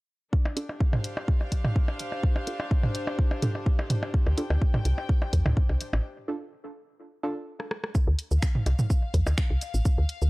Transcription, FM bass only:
4.26 D2
4.50 D2
4.85 C2
5.33 E2
5.45 D2
5.69 C2
5.93 A1
8.07 D2
8.31 D2
8.66 C2
9.14 E2
9.27 D2
9.50 C2
9.74 A1
9.98 D2
10.22 D2

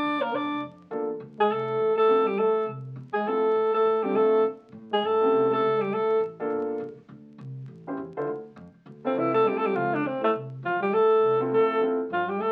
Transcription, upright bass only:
0.03 D2
0.32 A#1
0.42 G1
0.52 F1
0.61 F2
0.91 E2
1.20 D2
1.49 C2
1.78 A1
1.96 muted upright bass stroke
2.07 A#1
2.26 muted upright bass stroke
2.37 A1
2.66 C2
2.96 E2
3.14 muted upright bass stroke
3.26 F2
3.55 A#2
3.85 A2
4.14 D3
4.43 A#2
4.72 A2
5.02 G2
5.31 C2
5.60 C#2
5.90 D2
6.20 A1
6.50 G1
6.80 A#1
6.98 muted upright bass stroke
7.09 D2
7.38 C2
7.68 A1
7.97 E2
8.15 muted upright bass stroke
8.27 D2
8.56 F2
8.74 muted upright bass stroke
8.86 D2
9.15 C2
9.45 A1
9.74 C#2
10.04 D2
10.33 C2
10.62 A1
10.80 muted upright bass stroke
10.92 A#1
11.22 C2
11.51 F2
11.80 A2
12.10 G2
12.40 F2

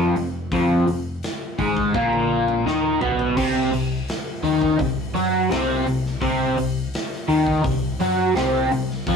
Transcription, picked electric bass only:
Already playing: F1
0.16 F1
0.52 F1
0.87 F1
1.59 G#1
1.95 A#1
2.66 D#2
3.02 B1
3.37 C2
3.72 C2
4.43 D#2
4.79 C2
5.15 F#2
5.50 C2
5.86 C2
6.22 C2
6.57 C2
7.28 D#2
7.64 C2
7.99 F#2
8.35 C2
8.71 C2
9.07 F1

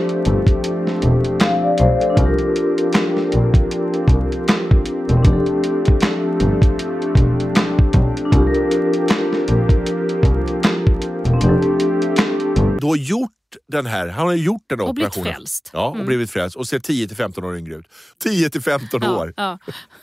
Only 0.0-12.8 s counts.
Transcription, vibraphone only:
Already playing: C4 D4 G4 A4 C5
1.41 F5
1.64 D5
1.80 C5
2.01 A4
2.10 D4
2.15 F4
2.20 G4
2.26 A#4
5.17 C4
5.23 D4
5.28 G4
5.33 A4
8.25 D4
8.30 F4
8.35 G4
8.41 A4
8.47 A#4
11.33 C4
11.38 D4
11.44 G4
11.49 A4

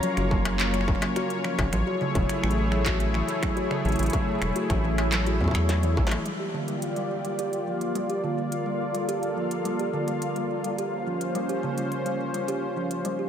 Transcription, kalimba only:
0.03 F#3
0.17 F#4
0.31 C#3
0.45 F#3
0.74 F#3
1.02 F#3
1.16 F#4
1.44 F3
1.73 F#3
1.87 F#4
2.01 C#3
2.15 F#3
2.43 F#3
2.72 F#3
2.86 F#4
3.14 E3
3.42 F#3
3.57 F#4
3.71 C#3
3.85 F#3
4.13 F#3
4.42 F#3
4.56 F#4
4.84 E3
5.12 F#3
5.26 F#4
5.41 F#3
5.55 F#3
5.69 F#3
5.83 E3
6.11 E3
6.25 G3
6.40 G4
6.54 D3
6.68 G3
6.96 G3
7.25 G3
7.39 G4
7.67 F3
7.95 G3
8.10 G4
8.24 D3
8.38 G3
8.66 G3
8.94 G3
9.09 G4
9.37 F3
9.65 G3
9.79 G4
9.94 D3
10.08 G3
10.36 G3
10.64 G3
10.78 G4
11.07 F3
11.35 G3
11.49 G4
11.63 C#3
11.77 G3
12.06 G3
12.34 G3
12.48 G4
12.77 F3
13.05 G3
13.19 G4

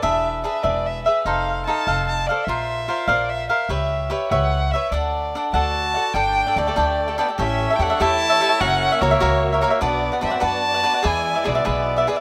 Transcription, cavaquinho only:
0.02 D4 G#4 B4 E5
0.44 D4 G#4 B4 E5
0.63 D4 G#4 B4 E5
1.06 G#4 B4 E5
1.26 D#4 A4 C5 F5
1.67 D#4 A4 C5 F5
1.88 D#4 A4 C5 F5
2.29 A4 C5 F5
2.48 F4 A#4 C5
2.88 F4 A#4 C5 F5
3.08 F4 A#4 C5 F5
3.49 A#4 C5 F5
3.69 G4 B4 C#5 E5
4.10 G4 B4 C#5 E5
4.31 G4 B4 C#5 E5
4.73 B4 C#5 E5
4.92 D4 A4 D5 F#5
5.35 D4 A4 D5 F#5
5.54 D4 A4 D5 F#5
5.94 A4 D5 F#5
6.15 D4 A4 D5 G5
6.47 A4 D5 G5
6.57 D4 A4 D5 G5
6.67 A4 D5 G5
6.76 D4 A4 D5 G5
7.08 A4 D5 G5
7.18 D4 A4 D5 G5
7.28 A4 D5 G5
7.38 G4 A4 C#5 E5
7.70 A4 C#5 E5
7.79 G4 A4 C#5 E5
7.90 A4 C#5 E5
8.00 G4 A4 C#5 E5
8.30 A4 C#5 E5
8.40 G4 A4 C#5 E5
8.49 A4 C#5 E5
8.60 F#4 A#4 C#5 E5
8.92 A#4 C#5 E5
9.01 F#4 A#4 C#5 E5
9.11 A#4 C#5 E5
9.20 F#4 A#4 C#5 E5
9.53 A#4 C#5 E5
9.61 F#4 A#4 C#5 E5
9.70 A#4 C#5 E5
9.81 D4 B4 D5 F#5
10.12 B4 D5 F#5
10.21 D4 B4 D5 F#5
10.30 B4 D5 F#5
10.40 D4 B4 D5 F#5
10.74 B4 D5 F#5
10.83 D4 B4 D5 F#5
10.94 B4 D5 F#5
11.03 G#4 B4 D5 E5
11.35 B4 D5 E5
11.44 G#4 B4 D5 E5
11.55 B4 D5 E5
11.65 G#4 B4 D5 E5
11.96 B4 D5 E5
12.07 G#4 B4 D5 E5
12.16 B4 D5 E5

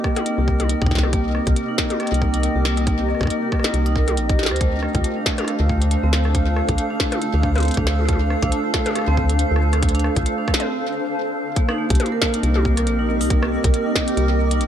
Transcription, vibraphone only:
0.04 A#3
0.16 D#4
0.26 A#3
0.38 G4
0.48 A#3
0.60 D#4
0.70 A#3
0.82 D#4
0.91 A#3
1.03 G4
1.13 A#3
1.25 D#4
1.35 A#3
1.47 G4
1.56 A#3
1.69 D#4
1.78 A#3
1.90 G4
2.00 A#3
2.12 D#4
2.22 A#3
2.34 D#4
2.43 A#3
2.56 G4
2.65 A#3
2.77 D#4
2.87 A#3
2.99 G4
3.09 A#3
3.21 D#4
3.30 A#3
3.42 G4
3.52 A#3
3.64 D#4
3.74 A#3
3.86 D#4
3.96 A#4
4.08 A#3
4.17 D#4
4.29 G4
4.39 G4
4.51 C5
4.61 A3
4.73 D4
4.83 A3
4.95 F4
5.04 A3
5.16 D4
5.26 A3
5.38 D4
5.48 A3
5.60 F4
5.70 A3
5.82 D4
5.91 A3
6.03 C4
6.13 A3
6.25 D4
6.35 A3
6.47 F4
6.56 A3
6.69 D4
6.78 A3
6.90 D4
7.00 A3
7.12 F4
7.22 A3
7.34 D4
7.43 A3
7.56 C4
7.65 A3
7.77 D4
7.87 A3
7.99 F4
8.09 A3
8.21 D4
8.30 A3
8.43 D4
8.52 A3
8.64 F4
8.74 A3
8.86 D4
8.96 A3
9.08 C4
9.17 A3
9.30 D4
9.39 A3
9.51 F4
9.61 A3
9.73 D4
9.83 A3
9.95 D4
10.04 A3
10.16 F4
10.26 A3
10.38 D4
10.48 A3
10.60 C4
11.56 A#3
11.69 D#4
11.78 A#3
11.90 G4
12.00 A#3
12.12 A#4
12.22 A#3
12.34 D#4
12.43 A#3
12.56 G4
12.65 A#3
12.77 A#4
12.87 A#3
12.99 D#4
13.09 A#3
13.21 D#4
13.30 A#3
13.43 G4
13.52 A#3
13.64 A#4
13.74 A#3
13.86 D#4
13.96 A#3
14.08 G4
14.17 A#3
14.30 A#4
14.39 A#3
14.51 D#4
14.61 A#3

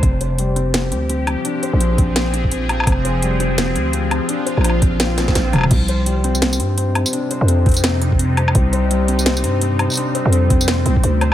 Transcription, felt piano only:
0.03 C4
0.21 C5
0.39 G3
0.56 C4
0.74 C4
0.92 C4
1.10 C4
1.27 C4
1.45 D4
1.63 C5
1.81 C4
1.98 C4
2.16 C4
2.34 C4
2.51 C4
2.69 C4
2.87 C4
3.05 C5
3.23 G3
3.40 C4
3.58 C4
3.75 C4
3.93 C4
4.11 C4
4.29 D4
4.46 C5
4.64 C4
4.82 C4
5.00 C4
5.18 C4
5.36 C4
5.53 C4
5.71 C4
5.89 C5
6.06 G3
6.24 C4
6.42 C4
6.60 C4
6.78 C4
6.95 C4
7.13 D4
7.31 C5
7.49 C4
7.66 C4
7.84 C4
8.02 C4
8.19 C4
8.37 C4
8.55 C4
8.73 C5
8.91 G3
9.09 C4
9.26 C4
9.44 C4
9.62 C4
9.79 C4
9.97 D4
10.15 C5
10.32 C4
10.50 C4
10.68 C4
10.86 C4
11.04 C4
11.21 C5

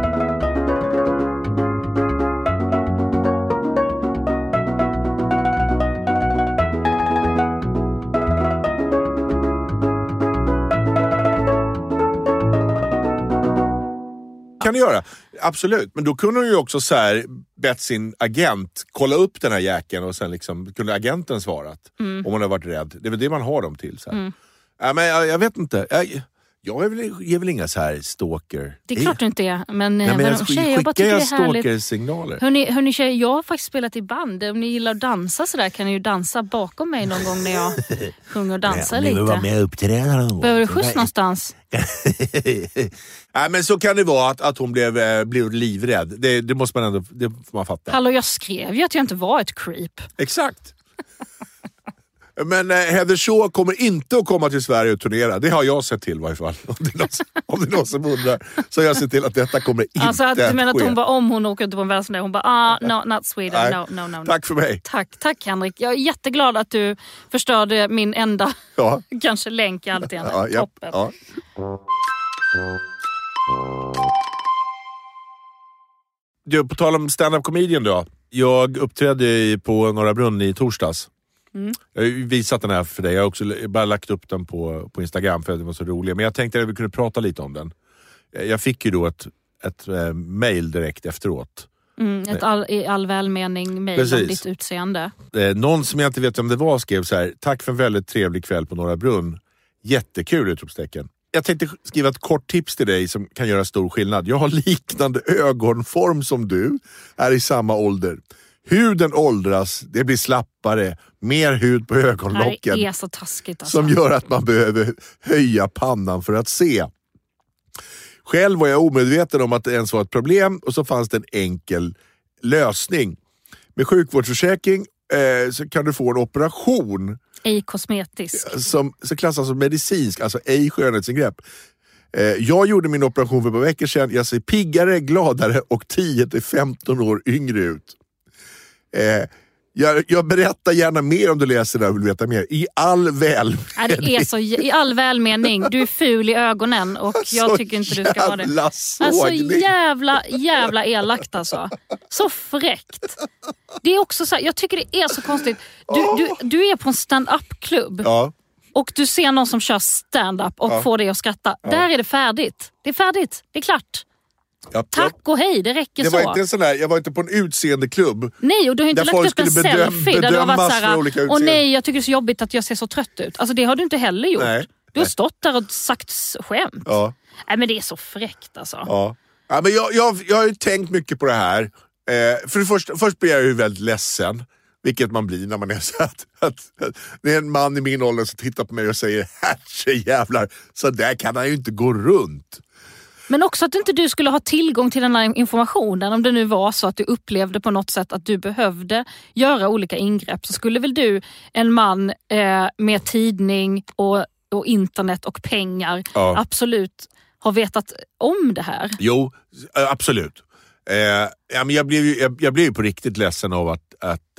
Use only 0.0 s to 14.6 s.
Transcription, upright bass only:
0.03 D#2
0.40 C#2
0.81 C#2
1.07 C#2
1.44 G#1
1.83 G#1
2.09 C#2
2.48 F#2
2.86 F#2
3.13 F#2
3.50 C#2
3.89 C#2
4.15 C2
4.53 B1
4.93 B1
5.19 B1
5.57 B1
5.95 F#2
6.20 B1
6.59 E2
6.98 E2
7.24 E2
7.62 B1
8.02 B1
8.27 E2
8.66 C#2
9.05 C#2
9.31 C#2
9.69 G#1
10.09 G#1
10.34 B1
10.73 A1
11.11 A1
11.36 A1
11.75 E2
12.13 E2
12.40 A1
12.78 B1
13.18 B1
13.43 B1

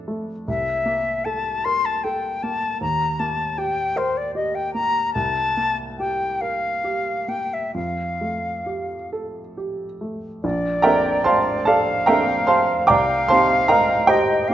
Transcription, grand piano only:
Already playing: F2 A3 D4 A4
0.08 A3
0.48 C2
0.86 A#3
1.26 A4
1.66 A#4
2.05 A4
2.43 A#3
2.81 D#2
3.20 A#3
3.58 G4
3.96 A#4
4.35 G4
4.75 A#3
5.15 C2
5.57 A#3
6.00 G4
6.42 A#4
6.84 G4
7.28 A#3
7.74 F2
8.21 A3
8.66 G4
9.13 A4
9.57 G4
10.01 A3
10.44 A#1
10.82 A#3 C4 D4 A4 A#4 E5 G5 A#5
11.24 C5 F5 A5 C6
11.65 A4 D5 F5 A5
12.06 A#3 C4 D4 A4 A#4 E5 G5 A#5
12.47 C5 F5 A5 C6
12.87 C2 D5 G5 A#5 D6
13.28 A#3 C4 D#4 G4 C5 F5 A5 C6
13.68 A#4 D#5 G5 A#5
14.07 G4 C5 D#5 G5
14.50 A#3

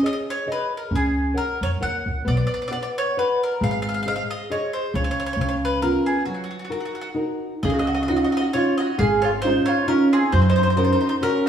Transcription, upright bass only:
0.91 C#2
1.61 F2
1.82 D#2
2.06 C#2
2.26 B1
3.61 G#1
4.94 C#2
5.36 C#2
7.63 C#2
8.99 G#1
10.33 F#2

